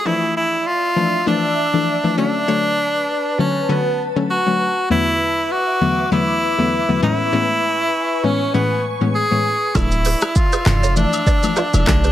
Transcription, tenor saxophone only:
X:1
M:4/4
L:1/8
Q:"Swing 16ths" 1/4=99
K:Dlyd
V:1 name="Tenor saxophone"
E E =F2 D3 D- | D3 C B, z F2 | E2 F2 E3 E- | E3 C B, z G2 |
E2 =F2 D3 D |]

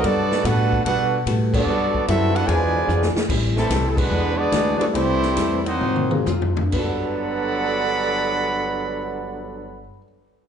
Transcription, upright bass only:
X:1
M:4/4
L:1/8
Q:"Swing" 1/4=141
K:G
V:1 name="Upright bass" clef=bass
G,,2 A,,2 B,,2 A,,2 | G,,2 F,,2 E,,2 =F,, z | A,,,2 C,,2 E,,2 D,, z | C,,2 E,,2 _A,,2 =F,,2 |
G,,,8- | G,,,8 |]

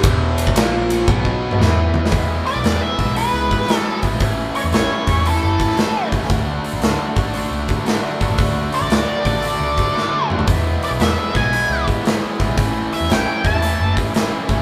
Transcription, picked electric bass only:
X:1
M:4/4
L:1/16
Q:"Swing" 1/4=115
K:Emix
V:1 name="Picked electric bass" clef=bass
E,,,4 ^A,,,4 B,,,4 E,,4 | E,,2 z B,,, E,, z B,,,3 C,,2 z4 ^A,,, | A,,,2 z E,, A,,, z E,,3 F,,,2 z4 A,,, | D,,2 z A,,, D,, z A,,,3 C,,2 z4 A,,, |
D,,2 z A,,, D,, z A,,,3 C,,2 z4 D,, | E,,2 z B,,, E,, z B,,,3 C,,2 z4 B,,, | A,,,2 z E,, A,,, z E,,3 F,,,2 z4 C,, |]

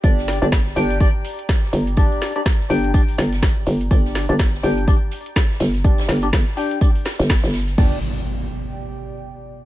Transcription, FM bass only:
X:1
M:4/4
L:1/16
Q:"Swing 16ths" 1/4=124
K:Gm
V:1 name="FM bass" clef=bass
G,,,3 G,,,3 G,,,4 z4 G,,,2- | G,,,2 z4 G,,,4 G,,,4 G,,,2 | G,,,3 G,,,3 G,,,4 z4 G,,,2- | G,,,2 G,,,2 G,,, z6 G,,,2 G,,,3 |
G,,,2 z12 z2 |]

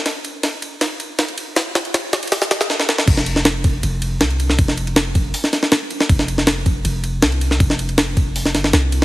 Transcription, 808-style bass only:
X:1
M:4/4
L:1/8
Q:1/4=159
K:Cphr
V:1 name="808-style bass" clef=bass
z8 | z8 | F,,,4 F,,,2 C,,2 | F,,,4 z4 |
F,,,4 F,,,2 C,,2 | F,,,4- F,,, G,,, C,,2 |]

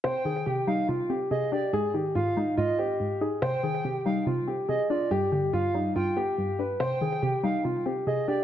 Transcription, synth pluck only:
X:1
M:4/4
L:1/8
Q:1/4=142
K:Cm
V:1 name="Synth pluck" clef=bass
C, E, C, G, C, C C, D | A,, E, A,, A, A,, C A,, E | C, E, C, G, C, C C, D | G,, D, G,, G, G,, =B, G,, D |
C, E, C, G, C, C C, D |]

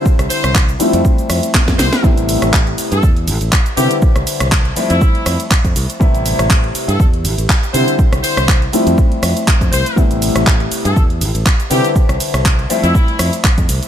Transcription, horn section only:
X:1
M:4/4
L:1/16
Q:"Swing 16ths" 1/4=121
K:Am
V:1 name="Horn section"
z2 c3 z8 z c2 | z6 z A2 z4 z G2 | z6 z E4 z4 z | z6 z A2 z4 z c2 |
z2 c3 z8 z c2 | z6 z A2 z4 z G2 | z6 z E4 z4 z |]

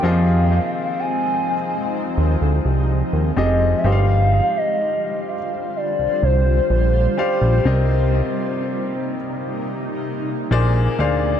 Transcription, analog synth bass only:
X:1
M:4/4
L:1/16
Q:1/4=63
K:Cm
V:1 name="Analog synth bass" clef=bass
F,,3 z6 E,, D,, C,,2 E,, F,,,2 | G,,,3 z6 C,, C,,2 B,,,2 z B,,, | C,,3 z8 z B,,,2 D,,2 |]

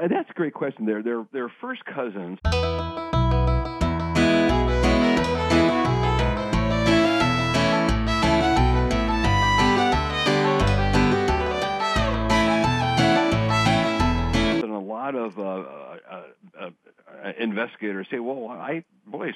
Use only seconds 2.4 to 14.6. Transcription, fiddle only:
X:1
M:4/4
L:1/8
Q:"Swing" 1/4=177
K:Amix
V:1 name="Fiddle"
z8 | z4 ^G B c _B | B A ^G F G A B =c | c d e =f e3 z |
z e a f g B e a | b3 f e ^d =d c | B G E F (3G B d g e- | e z b ^g a =g f d |
c e g e3 z2 |]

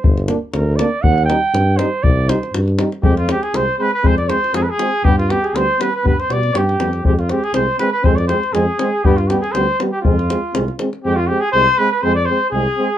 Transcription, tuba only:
X:1
M:2/4
L:1/8
Q:"Swing 16ths" 1/4=120
K:none
V:1 name="Tuba" clef=bass
G,,,2 D,,2 | _E,,2 G,,2 | C,,2 G,,2 | F,,2 C,, z |
F,,2 F,, z | G,,2 D,, z | G,, B,, G,, F,, | F,,2 C,, z |
F,,2 F,, z | G,,2 D,, z | F,,2 C,, z | F,,2 C,, z |
F,,2 C,, z |]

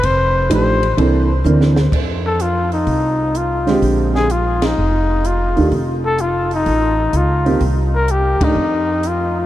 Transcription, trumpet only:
X:1
M:4/4
L:1/8
Q:"Swing" 1/4=127
K:Fmix
V:1 name="Trumpet"
c2 c2 z4 | z A F E3 F2 | z _A F E3 F2 | z A F E3 F2 |
z B G E3 F2 |]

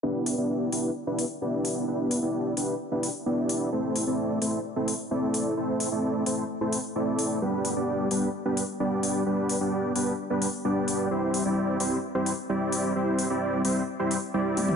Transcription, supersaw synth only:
X:1
M:4/4
L:1/16
Q:1/4=130
K:Em
V:1 name="Supersaw synth"
[B,DEGB]3 [B,DEGd]3 [B,DEGB]2 z [B,DEGB]2 z [B,DEGd]4 | [B,DEGB]3 [B,DEGd]3 [B,DEGB]2 z [B,DEGB]2 z [B,DEGd]4 | [A,CEAc]3 [A,CEAd]3 [A,CEAc]2 z [A,CEAc]2 z [A,CEAd]4 | [A,CEAc]3 [A,CEAd]3 [A,CEAc]2 z [A,CEAc]2 z [A,CEAd]4 |
[G,B,DGB]3 [G,B,DGd]3 [G,B,DGB]2 z [G,B,DGB]2 z [G,B,DGd]4 | [G,B,DGB]3 [G,B,DGd]3 [G,B,DGB]2 z [G,B,DGB]2 z [G,B,DGd]4 | [G,CEGc]3 [G,CEGd]3 [G,CEGc]2 z [G,CEGc]2 z [G,CEGd]4 | [G,CEGc]3 [G,CEGd]3 [G,CEGc]2 z [G,CEGc]2 z [G,CEGd]4 |]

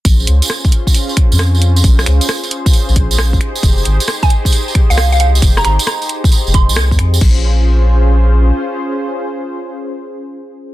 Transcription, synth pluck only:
X:1
M:4/4
L:1/16
Q:"Swing 16ths" 1/4=134
K:Bbdor
V:1 name="Synth pluck"
z16 | z16 | z4 z a2 z4 f f f f z | z b b z b6 c'3 z3 |
z16 | z16 |]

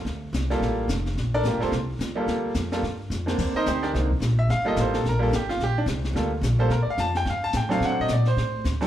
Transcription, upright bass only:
X:1
M:4/4
L:1/8
Q:"Swing" 1/4=216
K:Gm
V:1 name="Upright bass" clef=bass
D,,2 C,,2 A,,,2 F,,,2 | B,,,2 (3A,,, G,,, F,,, C,,2 ^C,,2 | D,,2 F,,2 G,,2 F,,2 | E,, z D,,2 C,,2 B,,,2 |
G,,,2 A,,,2 B,,,2 G,,,2 | B,,,2 C,,2 D,,2 B,,,2 | B,, z F,,2 G,,2 A,,2 | (3D, C, A,, B,,2 A,,2 D,,2 |]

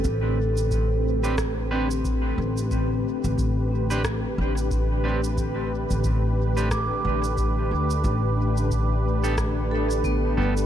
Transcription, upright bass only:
X:1
M:4/4
L:1/16
Q:"Swing 16ths" 1/4=90
K:Am
V:1 name="Upright bass" clef=bass
A,,,12- A,,,2 A,,,2- | A,,,2 z A,,,6 z A,,,6- | A,,,3 A,,,6 z A,,,4 D,,2 | A,,,12- A,,,2 G,,,2 |]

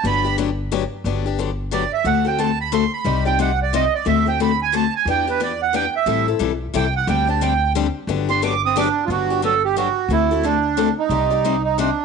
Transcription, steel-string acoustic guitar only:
X:1
M:3/4
L:1/16
Q:"Swing" 1/4=179
K:G
V:1 name="Steel-string acoustic guitar"
[D,F,B,DG]2 [B,DG]2 [D,F,B,DG] z3 [D,F,B,DG] z3 | [D,F,B,DG]2 [B,DG]2 [D,F,B,DG] z3 [D,F,B,DG] z3 | [D,A,CFA]2 [CFA]2 [D,A,CFA] z3 [D,A,CFA] z3 | [C,G,C_EGd]2 [CEGd]2 [C,G,CEGd] z3 [C,G,CEGd] z3 |
[D,A,CFA]2 [CFA]2 [D,A,CFA] z3 [D,A,CFA] z3 | [E,B,DG]2 [B,DG]2 [E,B,DG] z3 [E,B,DG] z3 | [E,G,CEA]2 [CEA]2 [E,G,CEA] z3 [E,G,CEA] z3 | [D,G,CDG]2 [CDG]2 [D,G,CDG] z3 [D,G,CDG] z3 |
[D,F,B,DG]2 [B,DG]2 [D,F,B,DG] z3 [D,F,B,DG] z3 | [D,F,B,DG]2 [B,DG]2 [D,F,B,DG] z3 [D,F,B,DG] z3 | [D,A,CFA]2 [CFA]2 [D,A,CFA] z3 [D,A,CFA] z3 | [C,G,C_EGd]2 [CEGd]2 [C,G,CEGd] z3 [C,G,CEGd] z3 |]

